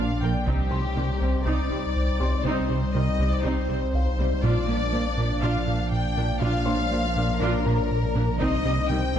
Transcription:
Already playing: A#1 F3 A#3 D4 D5 F5 C6
0.22 A#1 A#2 A#4 G5
0.46 C2 C3 G3 C4 D#4 G4 C5, taiko
0.71 C3 G3 C4 C6
0.97 C3 D#3 G3
1.21 C2 C3 G3 C4
1.45 C2 C3 C4 D#4 D5
1.71 C2 C3 G3 C4
1.96 C2
2.20 C2 C3 G3 C4 C6
2.44 C2 C3 C4 D#4 C5
2.70 C3 G3 C4
2.94 C3 D#3 G3 D#5
3.19 C2 C3 G3 C4
3.33 D5
3.44 C2 C3 C4 D#4 C5
3.69 C2 C3 G3 C4
3.93 C2 C5 F5
4.18 C2 C3 G3 C4
4.43 A#1 A#2 F3 A#3 D4 F4 D5, taiko
4.67 A#2 A#3 D4
4.93 A#2 F3 A#3
5.17 A#2 A#3 D4
5.42 A#2 D4 F4 F5
5.67 A#2 A#3 D4
5.92 A#2 G5
6.17 A#2 A#3 D4
6.41 A#1 A#2 D4 F4 F5
6.65 A#2 A#3 D4 C5 C6
6.91 A#2 F3 A#3
7.16 A#2 A#3 D4
7.41 A#2 D4 F4 A#4
7.66 A#2 A#3 D4 A#5
7.91 A#2
8.15 A#2 A#3 D4
8.40 C2 C3 G3 C4 D#4 C5 D#5, taiko
8.65 C3 G3 C4
8.89 C3 D#3 G3 G5
9.14 C2 C3 G3 C4, taiko

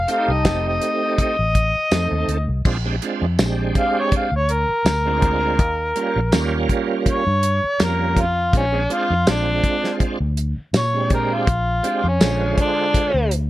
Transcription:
0.08 A3 C4 D#4 G4 A4 F5, closed hi-hat
0.28 C2 D#5
0.45 A3 C4 D#4 G4, kick, snare, closed hi-hat, tambourine
0.68 D#5
0.82 closed hi-hat
1.18 D#5, muted fingered electric bass stroke, kick, closed hi-hat
1.39 A1
1.55 kick, closed hi-hat
1.75 muted fingered electric bass stroke
1.91 F2 A3 C4 D#4 A4, snare, closed hi-hat, tambourine
2.12 D#2
2.28 D2, closed hi-hat
2.48 C2
2.65 A#1 G#3 C4 D4 F4, kick, crash
2.85 G#3 C4 D4 G4
3.02 G#3 C4 D4 F4, closed hi-hat
3.22 F2
3.39 A#1 G#3 C4 D4 G4, snare, closed hi-hat, tambourine
3.75 F5, kick, closed hi-hat
3.99 C#5
4.12 muted fingered electric bass stroke, kick, closed hi-hat
4.16 F5
4.32 D2
4.36 C#5
4.49 A#4, closed hi-hat
4.69 muted fingered electric bass stroke
4.85 D2, snare, closed hi-hat, tambourine
5.05 G#3 C4 D4 F4
5.22 kick, closed hi-hat
5.59 D#2, kick, closed hi-hat
5.96 G3 A#3 C#4 F4, closed hi-hat
6.16 A#1
6.32 D#2 G3 A#3 C#4 F4, snare, closed hi-hat, tambourine
6.69 kick, closed hi-hat
7.06 C#5, muted fingered electric bass stroke, kick, closed hi-hat
7.27 G2
7.43 closed hi-hat
7.64 muted fingered electric bass stroke
7.79 F2 G3 A#3 C#4 F4, snare, closed hi-hat, tambourine
7.83 A#4
8.16 kick, closed hi-hat
8.21 F4
8.53 A#1 G#3 C4 C#4 D4 F4, kick, closed hi-hat
8.72 G#3 C4 D4 G#4
8.89 G#3 C4 D4 F4, closed hi-hat
9.10 F2
9.26 A#1 G#3 C4 D4 F4, snare, closed hi-hat, tambourine
9.64 kick, closed hi-hat
9.84 snare
10.00 muted fingered electric bass stroke, kick, closed hi-hat
10.20 D2
10.37 closed hi-hat
10.57 muted fingered electric bass stroke
10.73 A#2, snare, closed hi-hat, tambourine
10.78 C#5
10.93 G#3 C4 D4 G4
11.10 kick, closed hi-hat
11.14 A#4
11.34 F4
11.47 A#1, kick, closed hi-hat
11.83 G#3 C4 D4 G4, closed hi-hat
12.04 F2
12.08 C#4
12.20 A#1 D3 G#3 F4 C5, snare, closed hi-hat, tambourine
12.58 D4, kick, closed hi-hat
12.94 muted fingered electric bass stroke, kick, closed hi-hat
13.14 D2
13.31 closed hi-hat

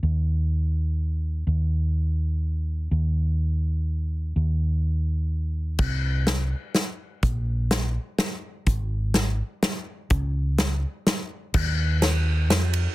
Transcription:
0.03 D#2
1.47 D#2
2.91 D#2
4.36 D#2
5.79 C2, kick, crash
6.27 snare, closed hi-hat
6.75 snare, closed hi-hat
7.23 A#1, kick, closed hi-hat
7.71 snare, closed hi-hat
8.18 snare, closed hi-hat
8.67 G#1, kick, closed hi-hat
9.14 snare, closed hi-hat
9.63 snare, closed hi-hat
10.10 C#2, kick, closed hi-hat
10.58 snare, closed hi-hat
11.07 snare, closed hi-hat
11.54 D#2, kick, crash
12.02 snare, ride
12.50 F2, snare, ride
12.73 ride

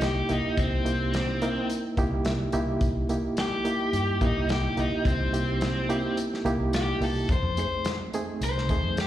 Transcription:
Already playing: C2 A#3 D#4 E4 G4
0.01 G4, snare, closed hi-hat
0.29 C2 A#3 D#4 E4 G4, closed hi-hat
0.45 muted fingered electric bass stroke
0.57 C2 C4, kick, closed hi-hat
0.72 C2
0.85 A#3 D#4 E4 G4, closed hi-hat
1.14 snare, closed hi-hat
1.42 A#3 D#4 E4 A#4, closed hi-hat
1.70 closed hi-hat
1.97 C2 A#3 D#4 E4 G4 G5, kick, closed hi-hat
2.12 C2
2.25 E5, snare, closed hi-hat
2.52 C2 A#3 D#4 E4 G4 E5, closed hi-hat
2.81 C2, kick, closed hi-hat
2.95 C2
3.09 A#3 D#4 E4 G4, closed hi-hat
3.37 G4, snare, closed hi-hat
3.65 A#3 D#4 E4 G4, closed hi-hat
3.93 G2, closed hi-hat
4.21 A#1 A#3 D#4 E4 G4, kick, closed hi-hat
4.35 C2
4.49 G4, snare, closed hi-hat
4.77 C2 A#3 D#4 E4 G4, closed hi-hat
4.92 muted fingered electric bass stroke
5.05 C2 C4, kick, closed hi-hat
5.20 C2
5.33 A#3 D#4 E4 G4, closed hi-hat
5.61 snare, closed hi-hat
5.89 A#3 D#4 E4 G4, closed hi-hat
6.17 closed hi-hat
6.34 snare
6.45 C2 A#3 D#4 E4 G4, closed hi-hat
6.59 C2
6.73 G4, snare, closed hi-hat
7.00 C2 A#3 D#4 E4 G4 A4, open hi-hat
7.29 F2 C5, kick, closed hi-hat
7.43 F2
7.57 A3 C4 D#4 G#4 C5, closed hi-hat
7.85 snare, closed hi-hat
8.13 A3 C4 D#4 G#4, closed hi-hat
8.41 C2 C5, closed hi-hat
8.58 snare
8.69 D#2 A3 C4 D#4 G#4, kick, closed hi-hat
8.83 F2
8.97 G4, snare, closed hi-hat

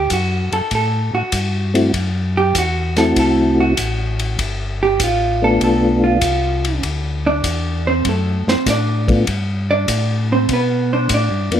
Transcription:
Already playing: G4
0.10 F#2 F#4, kick, hi-hat pedal, ride
0.52 F#2 A4, ride
0.71 A2, kick, ride
0.75 A4
1.13 A2 F#4
1.32 G2, kick, hi-hat pedal, ride
1.74 A3 C4 E4 F#4, ride
1.93 F#2, kick, ride
2.37 G4
2.55 E2 F#4, kick, hi-hat pedal, ride
2.96 A3 C4 E4 F#4 A4, snare, ride
3.16 C2 A4, kick, ride
3.60 F#4
3.77 A1, kick, hi-hat pedal, ride
4.19 ride
4.39 G1, kick, ride
4.83 G4
5.00 A1, kick, hi-hat pedal, ride
5.04 F4
5.42 A3 B3 D4 F4 A4
5.60 B1 A4, kick, ride
6.04 F4
6.21 C2, kick, hi-hat pedal, ride
6.65 ride
6.83 D2, kick, ride
7.26 D4 D5
7.43 E2, kick, hi-hat pedal, ride
7.87 C4 C5
8.04 F#2, kick, ride
8.09 A3 A4
8.47 F#2 C4 C5, snare
8.66 A2 D5, kick, snare, hi-hat pedal, ride
8.71 D4
9.08 A3 B3 D4 F4, kick, ride
9.27 G2, kick, ride
9.71 D4 D5
9.88 A2, kick, hi-hat pedal, ride
10.32 C4 C5
10.49 B2, kick, ride
10.53 B3 B4
10.93 D4 C5
11.09 A2, kick, hi-hat pedal, ride
11.14 D4 D5
11.30 G2
11.50 F2 A#3 B3 D4 F4, ride

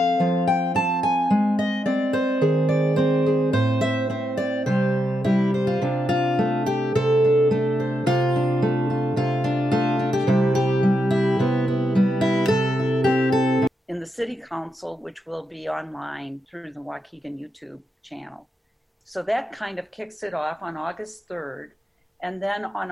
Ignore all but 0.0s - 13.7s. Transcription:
Already playing: F3 C4 A4 F5
0.20 F3 F4
0.47 G5
0.75 C4 A5
1.03 G#5
1.30 G#3
1.59 D#5
1.86 C4 D5
2.13 C5
2.41 D#3 G#4
2.69 D5
2.96 C4 C5
3.26 G#4
3.53 A2 C5
3.81 E5
4.10 C4 C5
4.37 D5
4.66 C3 G3 G4 C5
5.24 G3 E4 G4
5.54 C5
5.67 F4
5.82 C3 D4
6.09 F4
6.39 A3
6.66 G4
6.95 C3 A4
7.25 D4
7.51 A3 D4
7.80 C5
8.06 C3 F4
8.36 D4
8.62 A3
8.90 F4
9.16 C3 F4
9.44 D4
9.71 A3 F4
9.99 D4
10.13 G4
10.27 C3 G3 E4
10.55 G4
10.83 G3
11.11 E4
11.39 C3 B3
11.68 B3
11.95 G3 B3
12.21 E4
12.48 C3 A4
12.79 E4
13.04 C4 G4
13.32 A4
13.62 C3 E4

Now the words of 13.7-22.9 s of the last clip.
in the city council, which will be online through the Waukegan YouTube channel. So that kind of kicks it off on August 3rd. And then on